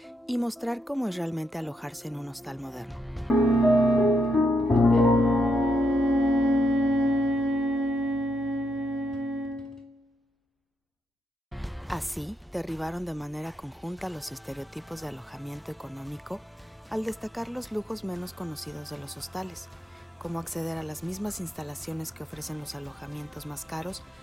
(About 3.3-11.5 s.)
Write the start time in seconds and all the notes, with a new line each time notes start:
Already playing: C2 C3 D#4
3.30 A#3 G#4
3.63 D#5
3.98 G#4
4.34 D#4
4.70 A#1 C#4
4.76 A#2
4.84 F4
4.90 A#4
4.98 C5
5.04 A#5